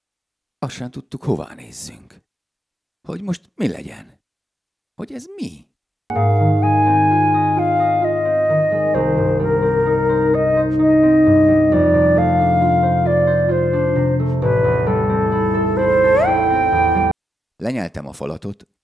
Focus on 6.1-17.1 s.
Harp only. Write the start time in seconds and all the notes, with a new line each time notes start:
Already playing: G#3
6.15 G#2
6.40 D#3
6.63 G#3
6.86 C4
7.11 F4
7.34 D#5
7.56 F4
7.80 D#5
8.02 F4
8.25 C4
8.49 D#3
8.72 G#3
8.94 C2
9.17 G2
9.39 G3
9.62 C4
9.86 D#4
10.09 C5
10.33 D#4
10.57 C5
10.79 D#4
11.03 C4
11.26 G2
11.48 G3
11.72 F2
11.94 C3
12.16 A3
12.40 D4
12.62 F4
12.83 C5
13.05 F4
13.27 C5
13.49 F4
13.73 D4
13.96 C3
14.20 A3
14.42 A1
14.64 E2
14.87 G3
15.09 C4
15.32 E4
15.54 A4
15.79 E4
16.04 A4
16.27 E4
16.50 C4
16.72 E2
16.95 G3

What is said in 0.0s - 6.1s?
Azt sem tudtuk, hová nézzünk. Hogy most mi legyen? Hogy ez mi?